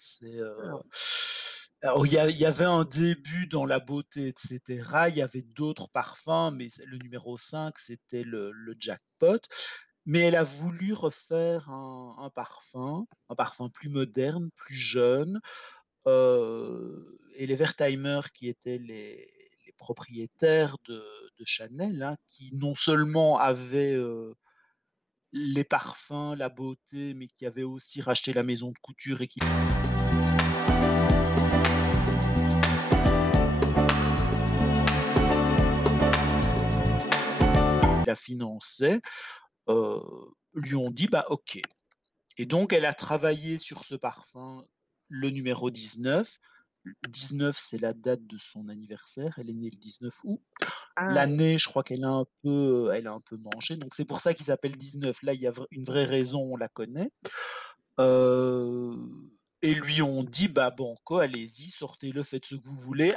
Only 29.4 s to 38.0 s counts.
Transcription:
29.40 29.65 E2 medium
29.40 33.29 E3 medium
29.40 33.30 B3 medium
29.40 33.30 D4 medium
29.40 33.30 G4 medium
29.40 clap medium
29.40 cabasa medium
29.56 cabasa soft
29.70 30.08 B1 medium
29.70 kick medium
29.70 cabasa medium
29.84 high bongo medium
29.84 cabasa soft
29.98 cabasa medium
30.12 30.49 E2 medium
30.12 cabasa soft
30.27 cabasa medium
30.40 clap medium
30.40 cabasa medium
30.54 cabasa medium
30.67 31.05 E2 medium
30.67 30.78 B3 medium
30.67 30.78 D4 medium
30.67 30.79 E4 medium
30.67 30.79 G4 medium
30.67 30.79 F#5 medium
30.67 kick loud
30.67 high bongo medium
30.67 cabasa soft
30.80 31.06 B3 medium
30.80 31.06 D4 medium
30.80 31.07 E4 medium
30.80 31.07 G4 medium
30.80 31.07 D5 medium
30.80 cabasa medium
30.97 cabasa soft
31.09 31.48 E2 medium
31.09 31.18 B3 medium
31.09 31.18 D4 medium
31.09 31.19 E4 medium
31.09 31.19 G4 medium
31.09 31.19 D5 medium
31.09 kick loud
31.09 cabasa medium
31.25 cabasa soft
31.37 high bongo medium
31.37 cabasa medium
31.51 31.90 E2 medium
31.51 31.60 B3 medium
31.51 31.60 D4 medium
31.51 31.60 E4 medium
31.51 31.61 G4 medium
31.51 31.61 D5 medium
31.51 cabasa soft
31.65 clap medium
31.65 cabasa medium
31.81 cabasa soft
31.94 32.32 B1 medium
31.94 kick medium
31.94 cabasa medium
32.08 high bongo medium
32.08 cabasa soft
32.21 cabasa medium
32.36 32.74 E2 medium
32.36 cabasa soft
32.50 cabasa medium
32.64 clap medium
32.64 cabasa soft
32.78 cabasa medium
32.91 33.30 E2 medium
32.91 33.02 B3 medium
32.91 33.02 D4 medium
32.91 33.02 E4 medium
32.91 33.03 G4 medium
32.91 33.03 F#5 medium
32.91 kick loud
32.91 high bongo medium
32.91 cabasa soft
33.04 33.30 B3 medium
33.04 33.30 D4 medium
33.04 33.30 E4 medium
33.04 33.31 G4 medium
33.04 33.31 D5 medium
33.04 kick loud
33.04 cabasa medium
33.21 cabasa soft
33.32 33.72 D2 medium
33.32 37.78 D3 medium
33.32 37.78 A3 medium
33.32 33.42 C4 medium
33.32 37.78 C4 medium
33.32 33.42 D4 medium
33.32 37.78 F#4 medium
33.32 33.43 F#4 medium
33.32 33.43 A4 medium
33.32 33.43 D5 medium
33.32 kick loud
33.32 cabasa medium
33.49 cabasa soft
33.62 high bongo loud
33.62 cabasa medium
33.75 34.14 D2 medium
33.75 33.84 C4 medium
33.75 33.84 D4 medium
33.75 33.85 F#4 medium
33.75 33.85 A4 medium
33.75 33.85 D5 medium
33.75 cabasa soft
33.90 clap medium
33.90 cabasa medium
34.05 cabasa soft
34.18 34.56 A1 medium
34.18 kick medium
34.18 cabasa medium
34.32 high bongo medium
34.32 cabasa soft
34.47 cabasa medium
34.61 34.98 D2 medium
34.61 cabasa soft
34.75 cabasa medium
34.88 clap medium
34.88 cabasa soft
35.03 cabasa medium
35.15 35.54 D2 medium
35.15 35.26 C4 medium
35.15 35.26 D4 medium
35.15 35.27 F#4 medium
35.15 35.27 A4 medium
35.15 35.27 F#5 medium
35.15 kick loud
35.15 high bongo medium
35.15 cabasa soft
35.29 35.54 C4 medium
35.29 35.55 D4 medium
35.29 35.55 F#4 medium
35.29 35.55 A4 medium
35.29 35.55 D5 medium
35.29 cabasa medium
35.46 cabasa soft
35.57 35.96 D2 medium
35.57 35.66 C4 medium
35.57 35.67 D4 medium
35.57 35.67 F#4 medium
35.57 35.67 A4 medium
35.57 35.68 D5 medium
35.57 kick loud
35.57 cabasa medium
35.73 cabasa soft
35.86 high bongo loud
35.86 cabasa medium
36.00 36.38 D2 medium
36.00 36.08 C4 medium
36.00 36.09 D4 medium
36.00 36.09 F#4 medium
36.00 36.09 A4 medium
36.00 36.09 D5 medium
36.00 cabasa medium
36.14 clap medium
36.14 cabasa medium
36.29 cabasa soft
36.42 36.80 A1 medium
36.42 kick medium
36.42 cabasa medium
36.57 high bongo medium
36.57 cabasa soft
36.71 cabasa medium
36.85 36.96 A1 medium
36.85 cabasa soft
37.00 cabasa medium
37.13 clap medium
37.13 cabasa soft
37.27 cabasa medium
37.40 37.78 D2 medium
37.40 37.51 C4 medium
37.40 37.51 D4 medium
37.40 37.51 F#4 medium
37.40 37.51 A4 medium
37.40 37.52 F#5 medium
37.40 kick loud
37.40 high bongo medium
37.40 cabasa soft
37.54 37.79 C4 medium
37.54 37.79 D4 medium
37.54 37.79 F#4 medium
37.54 37.80 A4 medium
37.54 37.80 D5 loud
37.54 kick loud
37.54 cabasa medium
37.69 cabasa medium
37.81 38.05 E2 medium
37.81 38.05 E3 medium
37.81 37.91 B3 medium
37.81 38.05 B3 medium
37.81 37.91 D4 medium
37.81 38.05 D4 medium
37.81 37.91 E4 medium
37.81 38.05 G4 medium
37.81 37.92 G4 medium
37.81 37.92 D5 medium
37.81 kick loud
37.81 cabasa medium
37.81 low woodblock medium
37.98 cabasa soft

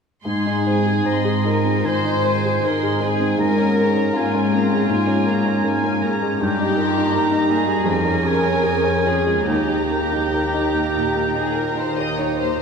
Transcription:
0.25 0.96 G#2 soft
0.25 1.80 G#2 soft
0.25 0.64 G#3 soft
0.25 1.08 D#4 soft
0.25 0.64 D#4 soft
0.25 1.42 G#4 medium
0.25 1.08 G#5 soft
0.25 0.64 C6 soft
0.46 0.78 D#4 soft
0.65 1.06 C4 soft
0.65 1.06 G#4 soft
0.65 0.98 C5 soft
0.69 1.08 G#5 soft
0.86 1.18 G#4 soft
1.05 1.75 G#2 soft
1.05 1.45 G#3 soft
1.05 1.44 C4 soft
1.05 1.45 D#4 soft
1.05 1.37 C5 soft
1.05 1.87 A#5 soft
1.09 1.47 C6 soft
1.25 1.56 G#4 soft
1.45 1.84 C4 soft
1.45 1.76 D#4 soft
1.45 2.65 F4 soft
1.45 1.85 G#4 soft
1.45 1.84 A#4 medium
1.49 1.86 G#5 soft
1.64 1.96 C4 soft
1.84 2.55 G#2 soft
1.84 2.16 D#3 soft
1.84 2.22 G#3 soft
1.84 2.22 D#4 soft
1.84 2.64 C5 medium
1.84 2.64 G#5 soft
1.84 2.22 C6 soft
2.04 2.36 D#4 soft
2.24 2.65 C4 soft
2.24 2.65 G#4 soft
2.24 2.56 C5 soft
2.24 2.65 G#5 soft
2.46 2.76 G#4 soft
2.63 3.31 G#2 soft
2.63 3.03 G#3 soft
2.63 3.41 D#4 soft
2.63 3.03 D#4 soft
2.63 3.02 A#4 medium
2.63 2.94 C5 soft
2.63 3.38 G#5 soft
2.67 3.04 C6 soft
2.83 3.13 G#4 soft
3.00 3.40 C4 soft
3.00 3.31 D#4 soft
3.00 3.40 G#4 soft
3.05 3.41 G#5 soft
3.20 3.39 C4 soft
3.38 4.86 G#2 soft
3.38 4.07 G#2 soft
3.38 3.75 A#3 soft
3.38 4.14 C#4 soft
3.38 3.75 F4 soft
3.38 4.15 A#4 medium
3.38 3.76 G#5 soft
3.38 3.77 A#5 soft
3.57 3.89 C#4 soft
3.78 4.16 C#4 soft
3.78 4.16 G#4 soft
3.78 4.08 A#4 soft
3.78 4.18 A#5 soft
3.82 4.18 A#5 soft
3.95 4.27 C#4 soft
4.15 4.82 G#2 medium
4.15 4.54 A#3 soft
4.15 4.55 C#4 soft
4.15 6.04 F4 medium
4.15 4.54 F4 soft
4.15 4.46 A#4 soft
4.15 6.45 G#5 soft
4.19 4.55 G#5 soft
4.34 4.65 C#4 soft
4.53 4.83 A#3 soft
4.53 4.89 C4 soft
4.53 4.91 C#4 soft
4.53 4.91 G#4 soft
4.53 4.92 A#5 soft
4.72 5.02 G#3 soft
4.89 6.37 G#2 soft
4.89 5.57 G#2 soft
4.89 5.66 A#3 soft
4.89 5.25 A#3 soft
4.89 5.25 F4 soft
4.89 5.26 G#5 soft
5.07 5.38 C#4 soft
5.25 5.65 C#4 soft
5.25 5.65 G#4 soft
5.25 5.57 A#4 soft
5.29 5.67 A#5 soft
5.45 5.77 C#4 soft
5.64 6.33 G#2 soft
5.64 6.04 A#3 soft
5.64 6.02 C#4 soft
5.64 6.04 F4 soft
5.64 5.96 A#4 soft
5.64 6.05 G#5 soft
5.84 6.15 C#4 soft
6.02 6.34 A#3 soft
6.02 6.43 C#4 soft
6.02 6.42 C#4 soft
6.02 6.43 G#4 soft
6.02 6.39 A#5 soft
6.22 6.42 G#3 soft
6.40 7.85 G2 medium
6.40 7.86 G2 soft
6.40 7.85 A#3 soft
6.40 7.85 D#4 soft
6.40 6.81 D#4 soft
6.40 7.48 G4 medium
6.40 6.92 G5 soft
6.40 7.85 A#5 soft
6.59 6.90 D#4 soft
6.77 7.18 F4 medium
6.77 7.08 A#4 soft
6.98 7.27 D#4 soft
7.14 7.64 D#4 soft
7.14 7.44 A#4 soft
7.14 7.86 A#5 soft
7.31 7.62 D#4 soft
7.50 7.81 A#3 soft
7.54 7.90 G#4 medium
7.66 7.87 G3 soft
7.85 9.43 F2 soft
7.85 9.48 C#4 soft
7.85 9.45 G#4 soft
7.89 9.46 F2 soft
7.89 8.62 C#4 soft
7.89 9.07 A#4 medium
7.89 9.49 G#5 soft
7.89 8.28 A#5 soft
8.05 8.37 C#4 soft
8.24 8.56 G#4 soft
8.24 8.64 G#5 soft
8.45 8.78 C#5 soft
8.63 9.07 C#4 soft
8.63 8.97 G#4 soft
8.63 9.48 G#5 soft
8.84 9.18 C#5 soft
9.05 9.40 C#4 soft
9.05 9.51 F4 soft
9.05 9.49 G#4 soft
9.26 9.48 G#3 soft
9.47 11.12 D#2 soft
9.47 12.60 D#2 soft
9.47 10.23 A#3 soft
9.47 10.25 D#4 soft
9.47 12.52 D#4 soft
9.47 11.33 G4 medium
9.47 12.50 G5 soft
9.47 12.60 A#5 soft
9.68 10.03 D#4 soft
9.91 10.25 A#4 soft
10.13 10.47 D#4 soft
10.33 11.53 D#4 soft
10.33 10.67 A#4 soft
10.54 10.87 D#4 soft
10.74 11.08 A#3 soft
10.95 11.28 A#2 soft
11.14 11.48 A#3 soft
11.35 11.69 D#4 soft
11.35 11.58 G#4 soft
11.54 11.99 F4 soft
11.54 11.89 A#4 soft
11.54 11.77 A#4 soft
11.76 12.11 D#4 soft
11.76 12.00 C5 soft
11.98 12.62 G4 soft
11.98 12.33 A#4 soft
11.98 12.21 D#5 soft
12.18 12.55 D#4 soft
12.18 12.41 C#5 soft
12.40 12.62 A#3 soft
12.40 12.62 C5 soft

